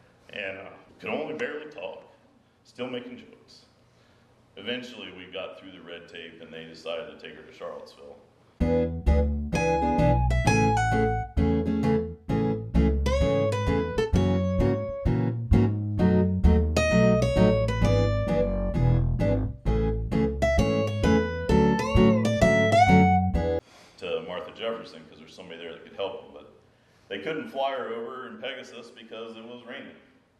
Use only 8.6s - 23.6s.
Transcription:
8.60 upright bass E2, steel-string acoustic guitar E3 B3 D4 G#4
9.06 upright bass D2, steel-string acoustic guitar E3 B3 D4 G#4
9.52 upright bass C#2, steel-string acoustic guitar E3 B3 D4 G#4 G#5
9.82 steel-string acoustic guitar B3 D4 G#4
9.98 upright bass B1, steel-string acoustic guitar E3 B3 D4 G#4
10.30 steel-string acoustic guitar E5
10.45 upright bass A1, steel-string acoustic guitar C#3 E3 A3 C#4 G#4 G#5
10.77 steel-string acoustic guitar F#5
10.91 steel-string acoustic guitar C#3 E3 A3 C#4 G#4
11.37 upright bass E2, steel-string acoustic guitar C#3 E3 A3 C#4 G#4
11.66 steel-string acoustic guitar A3 C#4 G#4
11.83 steel-string acoustic guitar C#3 E3 A3 C#4 G#4
12.28 upright bass A1, steel-string acoustic guitar C#3 E3 A3 C#4 G#4
12.74 upright bass C#2, steel-string acoustic guitar C#3 E3 A3 C#4 G#4
13.06 steel-string acoustic guitar C#5
13.20 upright bass G#2, steel-string acoustic guitar C#3 E3 A3 C#4 G#4
13.52 steel-string acoustic guitar B4
13.66 upright bass E2, steel-string acoustic guitar C#3 E3 A3 C#4 G#4
13.96 steel-string acoustic guitar A4, muted upright bass stroke
14.12 upright bass F#2, steel-string acoustic guitar C#3 E3 A#3 C#4 F#4 C#5
14.58 upright bass G#2, steel-string acoustic guitar C#3 E3 A#3 C#4 F#4
14.88 muted upright bass stroke
15.05 upright bass A#2, steel-string acoustic guitar C#3 E3 A#3 C#4 F#4
15.51 upright bass G#2, steel-string acoustic guitar C#3 E3 A#3 C#4 F#4
15.98 upright bass F#2, steel-string acoustic guitar B2 F#3 A3 D#4 F#4
16.43 upright bass D#2, steel-string acoustic guitar B2 F#3 A3 D#4 F#4
16.76 steel-string acoustic guitar D#5
16.90 upright bass B1, steel-string acoustic guitar B2 F#3 A3 D#4 F#4
17.22 steel-string acoustic guitar C#5
17.36 upright bass A1, steel-string acoustic guitar B2 F#3 A3 D#4 F#4
17.68 steel-string acoustic guitar B4
17.81 upright bass G#1, steel-string acoustic guitar E3 B3 D4 G#4 D5
18.27 upright bass F#1, steel-string acoustic guitar E3 B3 D4 G#4
18.74 upright bass E1, steel-string acoustic guitar E3 B3 D4 G#4
19.19 upright bass G#1, steel-string acoustic guitar E3 B3 D4 G#4
19.48 muted upright bass stroke
19.65 upright bass A1, steel-string acoustic guitar C#3 E3 A3 C#4 G#4
20.11 upright bass C#2, steel-string acoustic guitar C#3 E3 A3 C#4 G#4
20.42 steel-string acoustic guitar E5
20.57 upright bass G#2, steel-string acoustic guitar C#3 E3 A3 C#4 G#4 C#5
20.87 steel-string acoustic guitar C#5
21.03 upright bass E2, steel-string acoustic guitar C#3 E3 A3 C#4 G#4 B4
21.49 upright bass D2, steel-string acoustic guitar D3 F#3 A3 C#4 F#4 A4
21.79 steel-string acoustic guitar C#5
21.95 upright bass A2, steel-string acoustic guitar D3 F#3 A3 C#4 F#4
22.25 steel-string acoustic guitar D5
22.41 upright bass G#2, steel-string acoustic guitar D3 F#3 A3 C#4 F#4 E5
22.72 steel-string acoustic guitar F#5
22.87 upright bass F#2, steel-string acoustic guitar D3 F#3 A3 C#4 F#4
23.34 upright bass E2, steel-string acoustic guitar E3 B3 D4 G#4

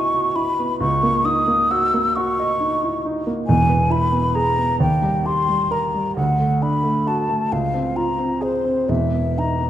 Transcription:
Already playing: grand piano C#2 B3 E4 F#4 D#5, flute C#6
0.15 grand piano F#4
0.36 grand piano E4, flute B5
0.59 grand piano B3
0.80 grand piano C#2, flute C#6
1.03 grand piano A#3
1.25 grand piano D#4, flute D#6
1.48 grand piano A#3
1.71 grand piano F#4, flute E6
1.94 grand piano A#3
2.16 grand piano F#4, flute C#6
2.39 grand piano D#5
2.60 grand piano D#4
2.84 grand piano E4
3.05 grand piano D#4
3.27 grand piano A#3
3.47 grand piano E1 E2, flute G#5
3.69 grand piano B3
3.90 grand piano E4, flute B5
4.12 grand piano B3
4.35 grand piano G#4, flute A#5
4.58 grand piano B3
4.80 grand piano D#2, flute G5
5.02 grand piano G3
5.25 grand piano G4, flute C6
5.48 grand piano G3
5.71 grand piano A#4, flute A#5
5.94 grand piano G3
6.16 grand piano D2, flute F#5
6.39 grand piano A3
6.62 grand piano D4, flute B5
6.84 grand piano A3
7.07 grand piano F#4, flute A5
7.29 grand piano A3
7.52 grand piano C#2, flute F5
7.74 grand piano C4
7.96 grand piano F4, flute A#5
8.19 grand piano C4
8.41 grand piano G#4, flute C5
8.65 grand piano C4
8.88 grand piano E1 E2, flute E5
9.13 grand piano B3
9.38 grand piano D#4, flute A#5
9.61 grand piano B3

